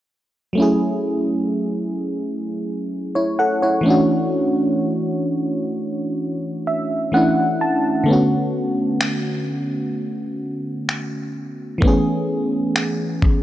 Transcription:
0.53 F#3 A3
0.58 C#4 E4
0.62 G#4
3.15 E4 C#5
3.39 A4 F#5
3.62 E4 C#5
3.81 E3 A3
3.86 C#4 D4
3.90 F#4
6.67 E5
7.12 E3 A3 C#4 D4 F#5
7.16 E4
7.61 A5
8.04 D3 A3
8.08 B3 C#4
8.13 F#4
9.01 finger snap
10.89 finger snap
11.78 E3 A3, kick
11.83 B3 C#4
11.87 G#4
12.76 finger snap
13.22 kick

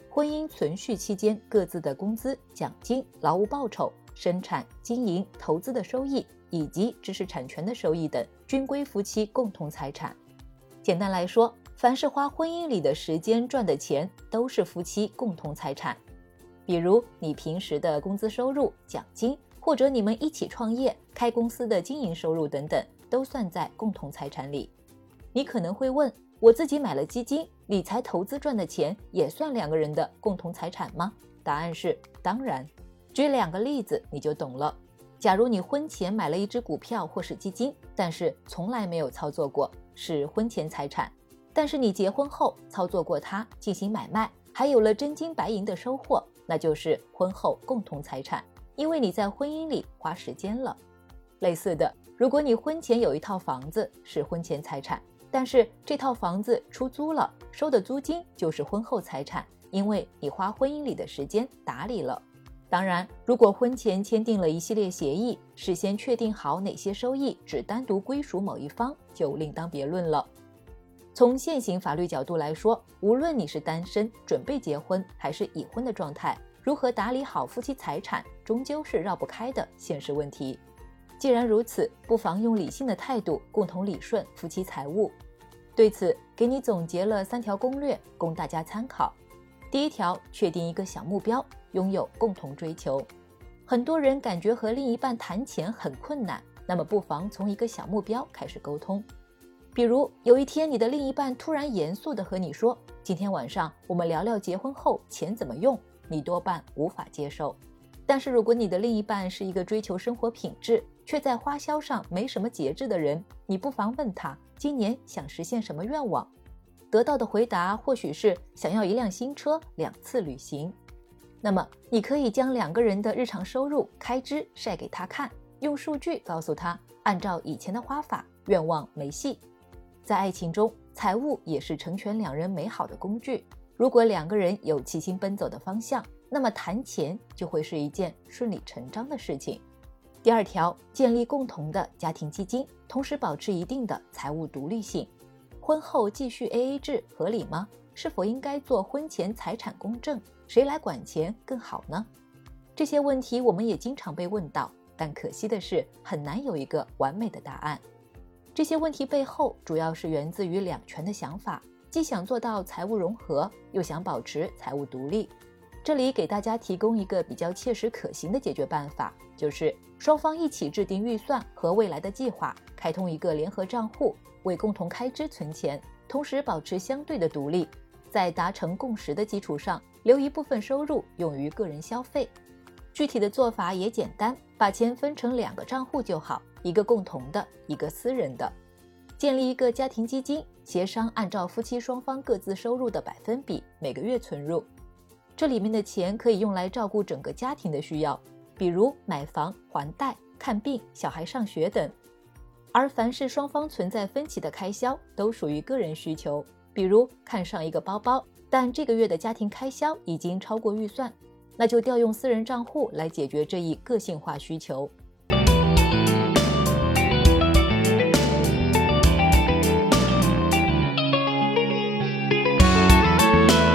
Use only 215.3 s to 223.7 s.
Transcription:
Already playing: A2 D3 A3 F#4 C5
215.32 C2 D5
215.47 E2 E3 B4, kick, closed hi-hat
215.63 G4
215.77 F#4 A4, kick, closed hi-hat
215.92 A2 B4
216.07 G3 A4, closed hi-hat
216.36 D2 D5, snare, closed hi-hat
216.66 B2 C5, closed hi-hat
216.82 E2
216.96 F#4 G4, closed hi-hat
217.11 D2 B4
217.25 E2 E3, kick, closed hi-hat
217.41 E5
217.54 F#4 D5, kick, closed hi-hat
217.70 A2 A4
217.85 G3, closed hi-hat
218.00 B4
218.14 D2 A4 D5, snare, closed hi-hat
218.44 B2 G4, closed hi-hat
218.60 E2
218.73 F#4 A4, closed hi-hat
218.89 D2 D5
219.03 E2 E3 G3 D4 E4 B4 C5, kick, closed hi-hat
219.19 G4
219.32 E4 A4, kick, closed hi-hat
219.48 E2 B4
219.62 G3 A4, closed hi-hat
219.92 B1 A4 D5, snare, closed hi-hat
220.08 C5
220.22 E3 C5, closed hi-hat
220.38 E2
220.51 E4 G4, closed hi-hat
220.68 D2 B4
220.82 C#3
220.98 D#5
221.13 F4 C#5
221.27 G#4
221.42 G#3
221.56 A#4
221.70 G#4 C#5
222.00 C#3 G4
222.31 F4 G#4
222.46 B4
222.60 F#2 F#3 E4 F#4 C#5, kick, crash
222.75 A4
222.90 E4 A4, kick, closed hi-hat
223.03 E2 A4 B4
223.18 A3 E4 A4 C#5, closed hi-hat
223.34 E2
223.49 A4 B4 E5, snare, closed hi-hat

